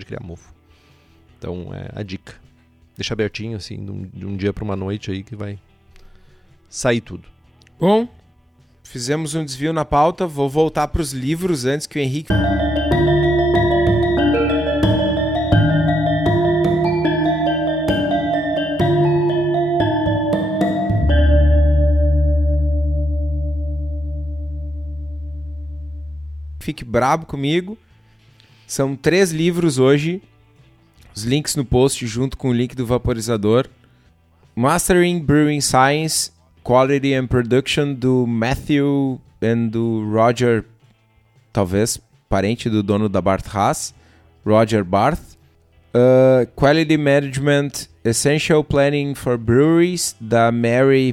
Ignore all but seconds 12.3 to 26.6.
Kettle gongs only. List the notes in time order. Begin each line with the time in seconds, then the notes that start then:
Already playing: D2
12.92 D3
13.54 D#4
14.18 D4
14.83 D#4
15.53 D#3
16.26 D#4
17.05 D#4
17.90 D#4
18.81 D3
19.81 D#4
21.01 D2